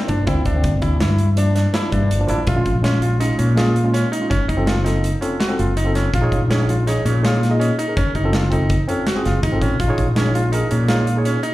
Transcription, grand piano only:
0.08 0.21 D4 medium
0.27 0.40 E4 medium
0.46 0.72 D4 medium
0.82 0.95 E4 medium
1.01 1.27 E4 medium
1.38 1.51 D4 medium
1.55 1.69 D4 medium
1.74 1.87 E4 medium
1.92 2.18 D4 medium
2.29 2.42 E4 medium
2.48 2.74 F4 medium
2.84 2.97 C#4 medium
3.02 3.15 F4 medium
3.20 3.33 D#4 medium
3.38 3.52 C#4 medium
3.57 3.83 F4 medium
3.94 4.07 C#4 medium
4.12 4.25 D#4 medium
4.30 4.43 C#4 medium
4.48 4.62 D#4 medium
4.66 4.80 F4 medium
4.84 5.11 D#4 medium
5.21 5.34 C#4 medium
5.40 5.53 F#4 medium
5.59 5.72 F4 medium
5.77 5.90 D#4 medium
5.95 6.08 C#4 medium
6.14 6.40 F4 medium
6.50 6.64 C#4 medium
6.69 6.82 F4 medium
6.87 7.00 D#4 medium
7.05 7.19 C#4 medium
7.25 7.51 F4 medium
7.60 7.73 C#4 medium
7.79 7.92 D#4 medium
7.97 8.10 C#4 medium
8.15 8.28 D#4 medium
8.34 8.47 F4 medium
8.53 8.78 D#4 medium
8.88 9.01 C#4 medium
9.07 9.20 F#4 medium
9.26 9.39 F4 medium
9.43 9.56 D#4 medium
9.62 9.75 C#4 medium
9.80 10.06 F4 medium
10.17 10.30 C#4 medium
10.35 10.48 F4 medium
10.52 10.65 D#4 medium
10.71 10.84 C#4 medium
10.89 11.15 F4 medium
11.25 11.38 C#4 medium
11.43 11.53 D#4 medium

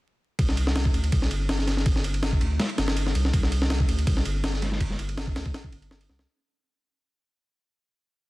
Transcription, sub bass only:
0.39 0.93 C2 medium
0.94 1.11 D2 medium
1.12 1.29 C2 loud
1.31 2.40 G1 loud
2.41 2.58 D2 medium
2.78 3.14 G1 medium
3.15 3.32 C2 loud
3.33 3.87 C2 loud
3.88 4.05 D2 medium
4.07 4.24 C2 loud
4.25 5.34 G1 loud
5.36 5.53 D2 medium
5.72 6.08 G1 medium
6.09 6.26 C2 loud

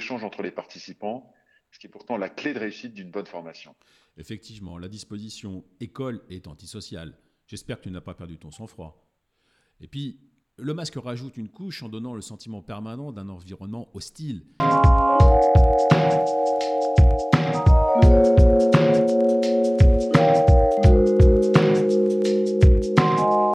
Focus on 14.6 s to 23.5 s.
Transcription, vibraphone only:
14.60 14.77 C#4 medium
14.60 14.79 G#4 medium
14.60 14.70 F5 medium
14.60 14.86 C6 medium
14.60 15.22 F6 medium
14.71 14.84 G#5 medium
14.71 14.84 C#6 medium
14.86 15.06 F5 medium
14.86 15.05 C6 medium
15.07 15.21 C#5 soft
15.07 15.40 G#5 medium
15.15 17.96 D#4 medium
15.15 17.98 A#4 medium
15.22 16.94 C#5 medium
15.26 16.96 F5 medium
15.26 16.98 F#5 medium
17.54 17.67 A#5 medium
17.54 17.67 D#6 medium
17.68 17.88 D#5 medium
17.68 17.88 A#5 medium
17.88 18.09 C#5 medium
17.88 18.21 F#5 medium
17.95 20.06 A#3 medium
17.95 20.08 F4 medium
18.03 20.10 G#4 medium
18.03 20.12 C5 medium
18.11 20.13 C#5 medium
20.11 20.80 D#4 medium
20.11 20.84 A#4 medium
20.11 20.85 C#5 medium
20.16 20.86 F5 medium
20.16 20.87 G5 medium
20.77 23.54 G#3 medium
20.77 23.54 D#4 medium
20.85 23.54 F#4 medium
20.89 23.54 A#4 medium
20.89 22.96 C5 medium
22.97 23.17 F#5 medium
22.97 23.17 C6 medium
23.18 23.51 D#5 medium
23.18 23.51 G#5 medium

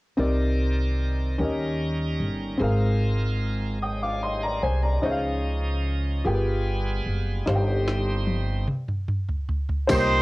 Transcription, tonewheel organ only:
0.17 1.39 D#3 soft
0.17 1.39 C4 soft
0.17 1.37 A#4 medium
0.17 1.39 D5 soft
1.38 2.60 G3 soft
1.38 2.61 C#4 soft
1.38 2.60 D#4 soft
1.38 2.58 A#4 medium
2.59 4.99 G#3 soft
2.59 3.79 C4 soft
2.59 3.79 F4 soft
2.59 3.79 A#4 medium
3.82 4.02 G4 soft
3.82 4.02 D#5 soft
4.03 4.22 F4 soft
4.03 4.22 D5 soft
4.23 4.42 D#4 soft
4.23 4.42 C5 soft
4.43 4.62 D4 soft
4.43 4.62 A#4 medium
4.63 4.83 C4 soft
4.63 4.82 G#4 soft
4.83 5.22 D4 soft
4.83 5.22 A#4 soft
5.03 5.10 D#3 soft
5.03 6.25 C#4 soft
5.03 6.25 D#4 soft
5.03 6.25 D#5 medium
5.10 6.28 F3 medium
6.25 7.46 G3 medium
6.25 7.47 B3 soft
6.25 7.47 F4 medium
6.25 7.47 G#4 medium
7.47 8.69 G3 medium
7.47 8.68 C4 soft
7.47 8.69 D#4 soft
7.47 8.68 C5 medium
9.89 10.21 G3 medium
9.89 10.21 A#3 medium
9.89 10.21 D#4 medium
9.89 9.96 A4 medium
9.89 10.21 C5 medium
9.96 10.21 A#4 medium

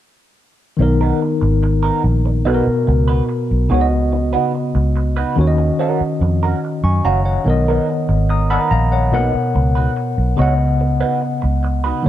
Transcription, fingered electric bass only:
0.79 1.11 B1 medium
1.42 1.89 G#1 medium
2.04 2.46 A#1 medium
2.46 2.62 B1 medium
2.67 muted fingered electric bass stroke soft
2.88 3.20 C#2 medium
3.51 3.67 B1 medium
3.71 4.34 C#2 medium
4.75 5.23 C#2 medium
5.37 5.69 D#2 medium
6.01 muted fingered electric bass stroke soft
6.21 6.53 F2 medium
6.84 7.00 F#2 medium
7.05 7.37 F#1 medium
7.46 7.78 B1 medium
8.09 8.56 G#1 medium
8.71 9.14 A#1 medium
9.14 9.29 B1 loud
9.34 muted fingered electric bass stroke soft
9.55 9.87 C#2 medium
10.18 10.34 B1 medium
10.39 11.02 C#2 medium
11.44 11.91 C#2 medium

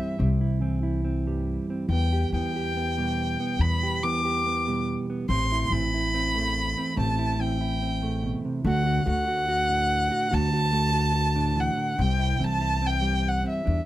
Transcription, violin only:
0.00 0.21 E5 medium
1.91 2.30 G5 medium
2.33 3.62 G5 medium
3.61 4.05 B5 medium
4.03 4.87 D6 medium
5.30 5.74 C6 medium
5.72 6.98 B5 medium
6.99 7.43 A5 medium
7.41 8.24 G5 medium
8.68 9.05 F#5 medium
9.09 10.36 F#5 medium
10.34 11.61 A5 loud
11.60 12.03 F#5 medium
12.01 12.46 G5 medium
12.44 12.88 A5 medium
12.87 13.30 G5 medium
13.28 13.48 F#5 medium
13.49 13.86 E5 medium

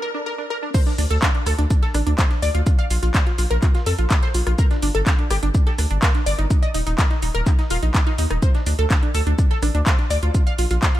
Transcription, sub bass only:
0.98 1.06 D2 medium
1.11 1.18 D2 medium
1.46 1.54 D2 loud
1.59 1.66 D2 medium
1.94 2.02 A1 medium
2.07 2.14 D2 medium
2.42 2.50 D2 medium
2.55 2.62 D2 medium
2.90 2.98 A#1 loud
3.03 3.10 A#1 medium
3.38 3.46 A#1 loud
3.51 3.58 A#1 medium
3.86 3.94 F2 loud
3.99 4.06 A#1 medium
4.34 4.42 A#1 medium
4.47 4.54 A#1 medium
4.83 4.90 G1 medium
4.95 5.02 G1 medium
5.30 5.38 G1 medium
5.43 5.50 G1 medium
5.79 5.86 D2 loud
5.91 5.98 G1 medium
6.26 6.34 G1 medium
6.39 6.46 G1 medium
6.74 6.82 D#1 medium
6.87 6.94 D#1 medium
7.22 7.30 D#1 loud
7.35 7.42 D#1 medium
7.70 7.78 D#1 medium
7.83 7.90 A#1 medium
8.18 8.26 D#2 loud
8.31 8.38 D#1 medium
8.66 8.74 D2 medium
8.79 8.86 D2 medium
9.14 9.22 D2 medium
9.26 9.34 D2 medium
9.62 9.70 A1 medium
9.74 9.82 D2 medium
10.10 10.18 D2 medium
10.23 10.30 D2 medium
10.58 10.66 A#1 medium
10.71 10.78 A#1 medium

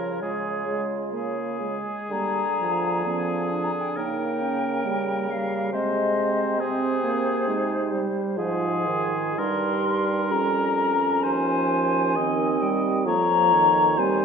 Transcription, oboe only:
0.00 0.22 A#4 soft
0.23 0.84 G#4 soft
1.12 3.98 G#4 soft
3.96 5.72 A#4 soft
5.73 6.61 C5 soft
6.60 8.10 G#4 medium
8.38 9.40 G#4 medium
9.39 9.86 A#4 medium
9.86 11.25 A#4 medium
11.23 12.18 C5 medium
12.16 13.06 D#5 medium
13.07 13.99 C#5 medium
13.98 14.24 C5 medium

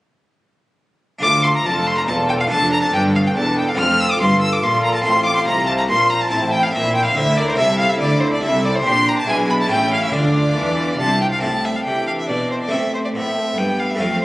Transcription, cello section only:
1.23 1.63 D2 medium
1.66 2.08 F2 medium
2.08 2.51 E2 medium
2.51 2.93 F2 medium
2.93 3.35 G2 medium
3.36 3.78 E2 medium
3.79 4.20 F2 medium
4.21 4.63 G2 medium
4.64 5.05 A#2 medium
5.06 5.47 A2 medium
5.48 5.89 C3 medium
5.90 6.32 A#2 medium
6.32 6.73 A2 medium
6.74 7.15 A#2 medium
7.16 7.57 D3 medium
7.58 7.99 C3 medium
8.00 8.42 D3 medium
8.42 8.84 C3 medium
8.85 9.27 A#2 medium
9.27 9.69 B2 medium
9.70 10.13 A2 medium
10.13 10.56 D3 medium
10.56 11.00 E3 medium
11.00 11.43 C3 medium
11.44 11.84 A2 soft
11.86 12.26 C3 medium
12.29 12.69 B2 medium
12.72 13.12 C3 medium
13.15 13.54 A2 medium
13.57 13.97 G2 medium
13.99 14.24 F2 medium

